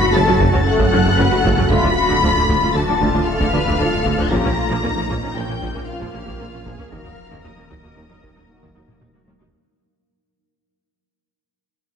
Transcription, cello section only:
Already playing: F#4
0.14 A4
0.40 F#4
0.66 A4
1.19 B4
1.45 A4
1.71 F4
1.97 F#4
2.23 F4
2.49 F4
2.75 F#4
3.01 F4
3.28 A4
3.53 B4
3.80 A4
4.32 G4
4.58 F4
4.85 D#4
5.37 C#4
5.63 D#4
5.89 F4
6.15 G4
6.41 F4
6.67 G#4
6.93 A#4

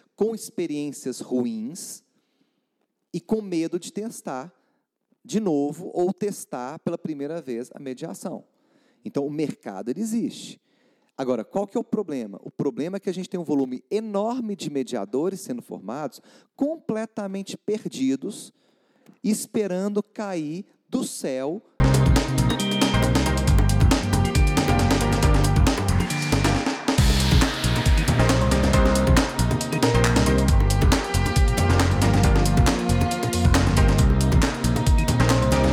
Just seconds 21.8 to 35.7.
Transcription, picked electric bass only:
Already playing: C2
22.06 A#1
22.38 A#1
22.94 A#1
23.15 C2
23.47 G1
23.81 F1
24.13 F1
24.69 F1
24.91 G1
25.23 G1
25.56 F1
25.89 F1
26.32 G1
26.98 C2
27.32 A#1
27.64 A#1
28.19 A#1
28.41 C2
28.73 C2
29.07 A#1
29.39 A#1
29.94 A#1
30.16 C2
30.48 G1
30.82 F1
31.14 F1
31.69 F1
31.91 G1
32.23 G1
32.57 F1
32.89 F1
33.45 F1
33.67 G1
33.99 C2
34.33 A#1
34.64 A#1
35.19 A#1
35.41 C2

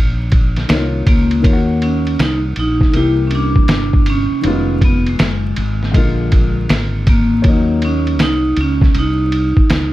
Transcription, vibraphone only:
1.09 A#3
1.83 C#4
2.22 D#4
2.59 D#4
2.97 E4
3.27 C#4
3.35 D4
4.10 C#4
4.84 B3
5.09 G#3
7.09 A#3
7.85 C#4
8.22 D#4
8.61 C#4
8.99 D#4

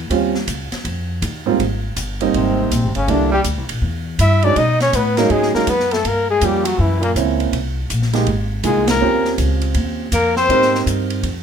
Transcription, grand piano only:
0.10 G3 C4 C#4 F4
1.46 G#2 G3 A#3 C4 F4
2.21 G3 A#3 C4 D#4
3.08 G3 A#3 D4 E4
4.43 F#3 G#3 C#4 D#4
5.17 F#3 G#3 C#4 D#4
5.54 F#3 G#3 C#4 D#4
6.42 G3 A#3 C#4 F4
7.16 A#3 C4 C#4 E4
8.13 G#3 A#3 D#4 G4
8.64 G#3 A#3 D#4 F4
9.01 C4 C#4 F4 G4
10.50 C4 D#4 G4 A#4

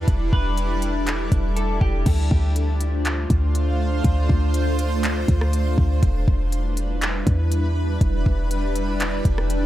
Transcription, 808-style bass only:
0.08 E1
0.33 E1
1.32 E1
1.81 E1
2.06 D2
2.31 D2
3.30 D2
4.04 D2
4.29 D2
5.28 D2
5.78 D2
6.03 E1
6.28 E1
7.27 E2
8.01 E1
8.26 E1
9.25 E1

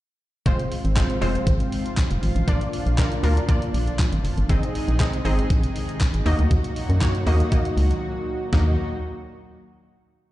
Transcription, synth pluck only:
0.46 G#3 C4 F4 C5
0.96 G#3 C4 F4 C5
1.21 G#3 C4 F4 C5
2.48 A#3 D4 F4 D5
2.98 A#3 D4 F4 A#4
3.23 A#3 D4 F4 A#4
3.48 A#3 D4 F4 D5
4.49 C4 D#4 G#4 D#5
5.00 C4 D#4 G#4 D#5
5.25 C4 D#4 G#4 D#5
6.26 A#3 D#4 F#4 D#5
7.01 A#3 D#4 F#4 C#5
7.26 A#3 D#4 F#4 D#5
7.52 A#3 D#4 F#4 D#5
8.53 A#3 D#4 F#4 D#5

